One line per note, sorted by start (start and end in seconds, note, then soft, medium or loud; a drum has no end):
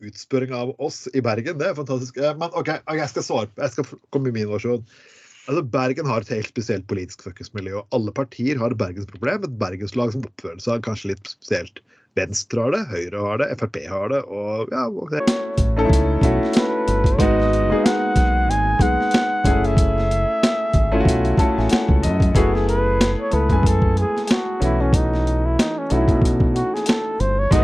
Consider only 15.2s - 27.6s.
15.20 15.50 A3 medium
15.20 15.51 C#4 medium
15.20 15.51 E4 medium
15.20 15.51 F#4 medium
15.20 16.23 C#5 medium
15.27 snare loud
15.27 closed hi-hat medium
15.58 15.85 A1 medium
15.58 kick medium
15.58 closed hi-hat medium
15.76 16.20 A3 medium
15.76 16.20 C#4 medium
15.76 15.82 D#4 medium
15.76 16.21 A4 loud
15.85 16.22 E4 medium
15.89 16.17 C#2 medium
15.89 kick medium
15.89 closed hi-hat medium
16.21 16.37 B1 medium
16.21 17.13 A3 medium
16.21 17.14 C#4 medium
16.21 17.14 E4 medium
16.21 17.15 F#4 medium
16.21 kick medium
16.21 closed hi-hat medium
16.43 snare soft
16.53 17.21 B4 medium
16.53 snare loud
16.53 closed hi-hat medium
16.88 17.20 G1 medium
16.88 closed hi-hat medium
17.04 kick medium
17.04 closed hi-hat soft
17.18 17.72 G#1 loud
17.18 17.66 G#3 medium
17.18 17.66 B3 medium
17.18 17.67 D#4 medium
17.18 17.67 F#4 loud
17.18 17.86 D#5 loud
17.18 kick loud
17.18 closed hi-hat medium
17.40 snare soft
17.53 closed hi-hat medium
17.70 18.74 G#3 medium
17.70 17.76 A#3 medium
17.70 18.75 D#4 medium
17.70 18.75 G#4 medium
17.77 18.78 B3 medium
17.85 18.51 F#5 loud
17.85 snare loud
17.85 closed hi-hat medium
18.16 18.49 B1 medium
18.16 kick medium
18.16 snare soft
18.16 closed hi-hat medium
18.49 18.75 G#1 medium
18.49 18.84 G#5 loud
18.49 closed hi-hat medium
18.79 18.95 B1 medium
18.79 19.43 G#3 medium
18.79 19.45 B3 medium
18.79 19.45 D#4 medium
18.79 19.45 G#4 medium
18.79 19.68 F#5 loud
18.79 kick medium
18.79 closed hi-hat medium
19.00 snare soft
19.11 snare loud
19.11 closed hi-hat medium
19.44 20.24 F#1 loud
19.44 19.52 G#3 medium
19.44 20.67 C#4 medium
19.44 20.67 E4 medium
19.44 20.68 G#4 medium
19.44 kick medium
19.44 closed hi-hat medium
19.50 20.69 A3 medium
19.64 21.72 E5 loud
19.64 closed hi-hat soft
19.77 kick loud
19.77 closed hi-hat medium
19.98 snare soft
20.11 closed hi-hat medium
20.43 snare loud
20.43 closed hi-hat medium
20.73 21.01 G#1 medium
20.73 kick medium
20.73 closed hi-hat medium
20.92 21.35 A3 medium
20.92 21.35 C#4 medium
20.92 21.36 E4 medium
20.92 20.98 F4 medium
21.00 21.40 F#4 loud
21.05 21.33 B1 medium
21.05 kick loud
21.05 closed hi-hat medium
21.25 closed hi-hat soft
21.37 22.29 A3 medium
21.37 22.30 C#4 medium
21.37 22.30 E4 medium
21.37 22.30 A4 medium
21.37 21.56 A5 medium
21.37 muted fingered electric bass stroke soft
21.37 kick medium
21.37 closed hi-hat medium
21.58 21.69 A1 medium
21.58 21.70 G#5 medium
21.58 snare soft
21.69 22.01 F#5 medium
21.69 snare loud
21.69 closed hi-hat medium
21.89 22.06 C#2 medium
21.89 kick medium
22.03 22.30 F#2 medium
22.03 22.33 D#5 medium
22.03 closed hi-hat medium
22.20 kick medium
22.20 closed hi-hat soft
22.35 23.14 F#1 medium
22.35 23.26 A3 medium
22.35 23.26 B3 medium
22.35 23.27 E4 medium
22.35 22.56 F#4 medium
22.35 23.27 G#4 loud
22.35 kick loud
22.35 closed hi-hat medium
22.55 22.68 G#4 medium
22.55 snare soft
22.69 23.15 B4 loud
22.69 closed hi-hat medium
23.01 snare loud
23.01 closed hi-hat medium
23.20 23.35 C#5 medium
23.31 23.48 C#2 medium
23.31 23.48 A3 medium
23.31 23.49 B3 medium
23.31 23.49 E4 medium
23.31 23.50 A4 medium
23.31 23.69 B4 medium
23.31 closed hi-hat medium
23.49 24.03 F#2 medium
23.49 23.56 G#3 medium
23.49 24.61 B3 medium
23.49 24.61 E4 medium
23.49 24.62 G#5 medium
23.49 kick medium
23.49 closed hi-hat soft
23.57 24.58 A3 medium
23.63 kick medium
23.63 closed hi-hat medium
23.67 23.98 A4 medium
23.82 kick medium
23.97 24.24 G#4 medium
23.97 closed hi-hat medium
24.17 snare soft
24.17 closed hi-hat soft
24.24 24.33 G#4 medium
24.24 closed hi-hat medium
24.31 24.62 F#4 medium
24.31 snare loud
24.60 25.56 B1 medium
24.60 25.83 E3 medium
24.60 25.82 A3 medium
24.60 25.82 C#4 medium
24.60 24.83 E4 medium
24.60 25.83 F#4 medium
24.60 closed hi-hat medium
24.81 24.97 C#4 medium
24.93 25.47 D#4 medium
24.93 kick loud
24.93 closed hi-hat medium
25.14 snare soft
25.27 closed hi-hat medium
25.46 25.61 E4 medium
25.59 25.80 D#4 medium
25.59 snare loud
25.59 closed hi-hat medium
25.78 25.94 C#4 medium
25.89 26.10 B1 medium
25.89 27.12 A3 medium
25.89 27.12 C#4 medium
25.89 25.98 D#4 soft
25.89 26.23 E4 medium
25.89 27.13 F#4 medium
25.89 closed hi-hat medium
25.97 27.15 E4 medium
26.08 26.61 B2 medium
26.08 kick medium
26.08 closed hi-hat soft
26.22 kick medium
26.22 closed hi-hat medium
26.40 kick medium
26.55 26.75 F#4 medium
26.55 closed hi-hat medium
26.74 26.89 G#4 medium
26.74 snare soft
26.74 closed hi-hat soft
26.86 27.22 A4 medium
26.86 snare loud
26.86 closed hi-hat medium
27.20 27.46 G1 medium
27.20 27.40 C5 medium
27.20 closed hi-hat medium
27.39 27.54 C#5 loud
27.51 27.64 G#1 loud
27.51 27.64 G#3 medium
27.51 27.59 A3 medium
27.51 27.64 D#4 medium
27.51 27.64 F#4 loud
27.51 27.64 D#5 loud
27.51 kick loud
27.51 closed hi-hat medium
27.58 27.64 B3 medium